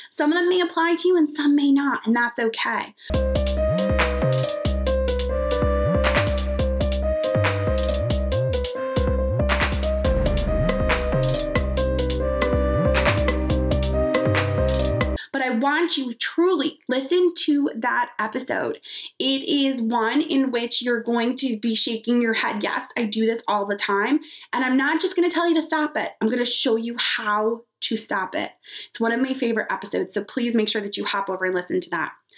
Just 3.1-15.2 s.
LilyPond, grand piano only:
\new Staff \with { instrumentName = "Grand piano" } { \time 4/4 \key c \minor \tempo 4 = 139 c''8 d''8 ees''8 c''8 b'8 c''8 d''4 | c''8 b'8 c''8 b'4 c''8 d''4 | c''8 d''8 ees''8 c''8 b'8 c''8 d''4 | c''8 b'8 c''8 b'8 c''8 d''4 ees''8 |
c''8 d''8 ees''8 c''8 b'8 c''8 d''4 | c''8 b'8 c''8 b'4 c''8 d''4 | c''8 d''8 ees''8 c''8 b'8 c''8 d''4 | }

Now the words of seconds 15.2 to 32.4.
But I want you truly listen to that episode. It is one in which you're going to be shaking your head. Yes, I do this all the time. And I'm not just going to tell you to stop it, I'm going to show you how to stop it. It's one of my favorite episodes. So please make sure that you hop over and listen to that.